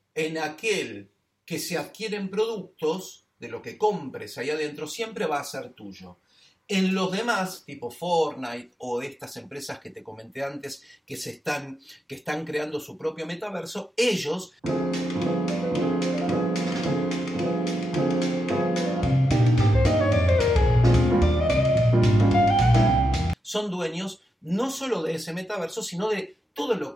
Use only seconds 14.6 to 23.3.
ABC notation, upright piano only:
X:1
M:4/4
L:1/16
Q:"Swing" 1/4=220
K:Cm
V:1 name="Upright piano"
z12 d2 =B2- | =B z3 (3c2 d2 f2 z8 | z16 | z12 (3=B2 d2 f2 |
z16 | z16 | z16 | z16 |]
V:2 name="Upright piano"
[D,,D,F,CA]8 [G,,D,F,=B,A]8 | [D,,D,F,CA]8 [G,,D,F,=B,A]8 | [D,,D,F,CA]8 [G,,D,F,=B,A]8 | [D,,D,F,CA]8 [G,,D,F,=B,A]8 |
z4 [B,DEG]6 z2 [B,DEG]4 | z8 z2 [A,CDF]4 [G,B,DF]2 | z8 z2 [G,B,DF]4 [G,B,_DF]2 | z6 [G,B,D=E]2 z8 |]